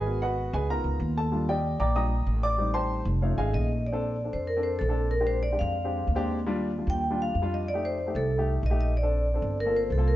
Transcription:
<<
  \new Staff \with { instrumentName = "Vibraphone" } { \time 4/4 \key f \mixolydian \tempo 4 = 188 r1 | r1 | r2. ees''4 | \key bes \major d''4. c''8 bes'8 c''8 a'4 |
bes'8 c''8 d''8 f''2 r8 | r4. g''4 f''4 ees''8 | d''8 c''4 a'4 r8 ees''8 ees''8 | d''2 bes'8 c''8 a'8 bes'8 | }
  \new Staff \with { instrumentName = "Upright piano" } { \time 4/4 \key f \mixolydian << { <aes' b' ees'' aes''>8 <ges' ces'' ees'' ges''>4 <aes' ces'' ees'' aes''>8 <bes' bes''>4. <a' a''>8~ | <a' a''>8 <g' d'' ees'' g''>4 <d'' g'' bes'' d'''>8 <ees'' g'' bes'' ees'''>4. <d'' d'''>8~ | <d'' d'''>8 <c'' g'' a'' c'''>4 r8 <f' a' cis'' f''>8 <gis' ees'' f'' gis''>4 r8 | \key bes \major r16 <c' d' a'>8. r16 <c' d' a'>8. r16 <c' d' a'>8. r16 <c' d' a'>8. |
r16 <aes c' d' g'>8. r16 <aes c' d' g'>8. r16 <aes c' d' g'>8. r16 <aes c' d' g'>8. | r16 <g d' f'>8. r16 <g d' f'>8. r16 <g d' f'>8. r16 <g d' f'>8. | r16 <a ees' g'>8. r16 <a ees' g'>8. r16 <a ees' g'>8. r16 <a ees' g'>8. | r16 <c' d' a'>8. r16 <c' d' a'>8. r16 <bes c' f' a'>8. r16 <bes c' f' a'>8. | } \\ { <ces' ges' bes'>4. r8 <b dis' eis'>2 | <g d' f'>8 r4. <g d' f'>8 r4. | <g c' ees'>2 <a cis' ees'>2 | r1 |
r1 | r1 | r1 | r1 | } >> }
  \new Staff \with { instrumentName = "Upright bass" } { \clef bass \time 4/4 \key f \mixolydian aes,,4. cis,4 cis,8 dis,4~ | dis,4. bes,,4. a,,4~ | a,,4. f,,4 gis,,8 bes,,4~ | \key bes \major bes,,4. f,4. bes,,4~ |
bes,,4. f,4. ees,4~ | ees,4. ees,4. f,4~ | f,4. c,4. bes,,4~ | bes,,4. g,,4. c,4 | }
>>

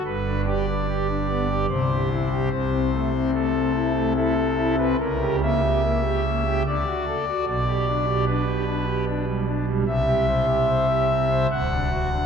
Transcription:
<<
  \new Staff \with { instrumentName = "Pipe organ" } { \time 3/4 \key g \major \tempo 4 = 74 << { b'8 d''4. c''4 | c''4 a'4 a'8. b'16 | ais'8 e''4. d''4 | d''4 b'4 r4 |
e''2 fis''4 | } \\ { g,16 d'16 g'16 d'16 g'16 d'16 b16 g'16 c16 g'16 e'16 g'16 | c16 c'16 a16 c'16 a16 c'16 e'16 a16 e'16 c'16 e'16 c'16 | cis16 g'16 ais16 g'16 ais16 g'16 ais16 g'16 d16 fis'16 a'16 fis'16 | b,16 g'16 d'16 g'16 d'16 g'16 d'16 g'16 d'16 g16 d'16 g16 |
c16 g'16 c''16 g'16 c''16 g'16 c'16 c''16 d,16 d'16 fis'16 d'16 | } >> }
  \new Staff \with { instrumentName = "Pipe organ" } { \clef bass \time 3/4 \key g \major g,,2 c,4 | c,2. | cis,2 d,16 r8. | b,,2. |
c,2 d,,4 | }
>>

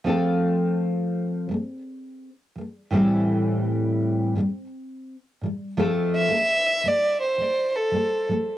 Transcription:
<<
  \new Staff \with { instrumentName = "Violin" } { \time 4/4 \key f \major \tempo 4 = 84 r1 | r1 | r8 e''4 d''8 c''8. a'8. r8 | }
  \new Staff \with { instrumentName = "Nylon-string guitar" } { \clef bass \time 4/4 \key f \major <f a c' f' a'>2 <f a>8 r4 <f a>8 | <a, e g c' e' a'>2 <a, e g>8 r4 <a, e g>8 | <f a c' f' a'>8. <f a>8 r16 <f a>8 r16 <f a>8 r16 <f a>8 <f a>8 | }
>>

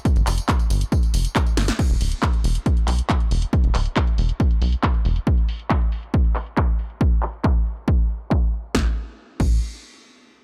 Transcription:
<<
  \new Staff \with { instrumentName = "Analog synth bass" } { \clef bass \time 4/4 \key e \phrygian \tempo 4 = 138 r16 g,,16 f,,16 r8. g,,16 r8. f,,16 r8. g,,16 r16 | r16 e,,16 d,,16 r8. e,,16 r8. b,,16 r8. e,,16 r16 | r16 e,,16 d,,16 r8. e,,16 r8. b,,16 r8. e,,16 r16 | r1 |
r1 | a,,16 r4 r16 a,,8 r2 | }
  \new DrumStaff \with { instrumentName = "Drums" } \drummode { \time 4/4 <hh bd tamb>16 <hh tamb>16 <hc hho tamb>16 <hh tamb>16 <hc hh bd tamb>16 <hh tamb>16 <hho tamb>16 <hh tamb>16 <hh bd tamb>16 <hh tamb>16 <hho tamb>16 <hh tamb>16 <hc hh bd tamb>16 <hh tamb>16 <hho sn tamb>16 <hh sn tamb>16 | <cymc hh bd>16 hh16 hho16 hh16 <hc hh bd>16 hh16 hho16 hh16 <hh bd>16 hh16 <hc hho>16 hh16 <hc hh bd>16 hh16 hho16 hh16 | <hh bd>16 hh16 <hc hho>16 hh16 <hc hh bd>16 hh16 hho16 hh16 <hh bd>16 hh16 hho16 hh16 <hc hh bd>16 hh16 hho16 hh16 | <hh bd>16 hh16 hho16 hh16 <hc hh bd>16 hh16 hho16 hh16 bd16 hh16 <hc hho>16 hh16 <hc bd>16 hh16 hho16 hh16 |
bd8 <hc hho>16 hh16 <hc bd>8 hho16 hh16 bd8 hho16 hh16 <hc bd>8 hho16 hh16 | <bd sn>4 r8 <cymc bd>8 r4 r4 | }
>>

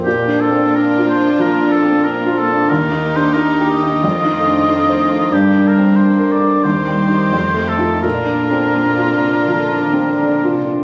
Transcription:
<<
  \new Staff \with { instrumentName = "Oboe" } { \time 4/4 \key bes \major \tempo 4 = 88 g'8 a'8 bes'8 c''8 bes'8 a'8 bes'8 a'8 | bes'8. c''16 bes'8 ees''2~ ees''8 | g'8 bes'8 c''8 d''8 c''4. a'8 | bes'2.~ bes'8 r8 | }
  \new Staff \with { instrumentName = "Violin section" } { \time 4/4 \key bes \major <d' f'>1 | <ees' g'>2 <c' f'>2 | <bes d'>2 <c' g'>2 | <d' f'>2.~ <d' f'>8 r8 | }
  \new Staff \with { instrumentName = "Grand piano" } { \time 4/4 \key bes \major \tuplet 3/2 { bes,8 d'8 c'8 d'8 f'8 d'8 f8 d'8 c'8 d'8 f'8 d'8 } | \tuplet 3/2 { ees,8 ees'8 d'8 ees'8 g'8 ees'8 f,8 ees'8 d'8 ees'8 c''8 ees'8 } | \tuplet 3/2 { g,8 d'8 c'8 d'8 bes'8 d'8 ees,8 g8 <ees' g'>8 f,8 a8 <ees' f'>8 } | \tuplet 3/2 { bes,8 d'8 c'8 d'8 f'8 d'8 f8 d'8 c'8 d'8 f'8 d'8 } | }
  \new Staff \with { instrumentName = "Viola section" } { \clef bass \time 4/4 \key bes \major << { bes1~ | bes2 a2 | g2. a4 | bes2.~ bes8 r8 | } \\ { f1 | ees1 | d2 ees2 | d2.~ d8 r8 | } >> }
  \new Staff \with { instrumentName = "Cello section" } { \clef bass \time 4/4 \key bes \major bes,1 | ees,2 f,2 | g,2 ees,4 f,4 | bes,4 bes,8 c8 d8 ees8 d8 c8 | }
>>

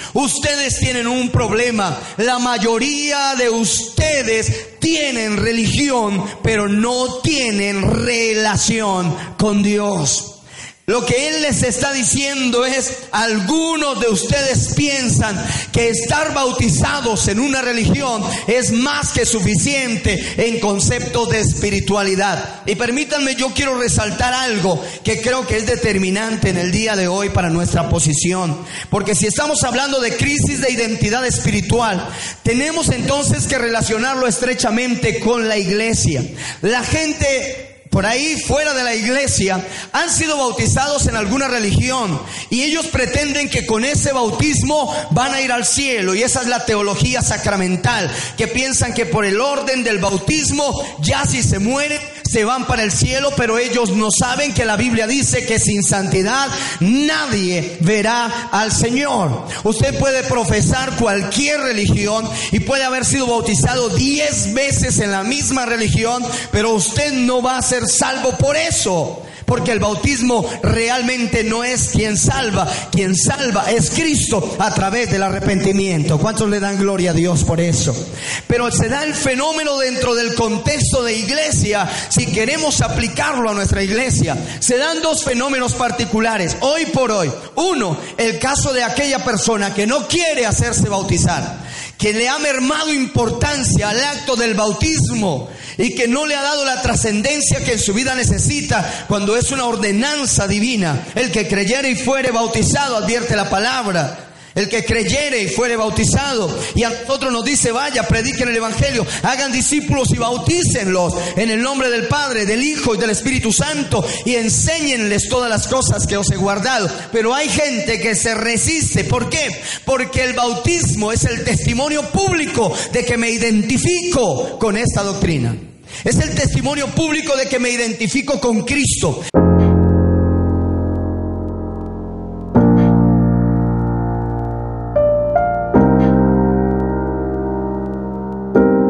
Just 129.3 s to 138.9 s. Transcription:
<<
  \new Staff \with { instrumentName = "Grand piano" } { \time 4/4 \key f \dorian \tempo 4 = 75 << { r1 | r2. d''8 f''8 | r1 | } \\ { <f c' ees' aes'>1 | <f bes d' bes'>1 | <g c' ees' bes'>2.~ <g c' ees' bes'>8 <g c' ees' bes'>8 | } >> }
  \new Staff \with { instrumentName = "Grand piano" } { \clef bass \time 4/4 \key f \dorian <f,, f,>1 | <bes,, bes,>1 | <c, c>1 | }
>>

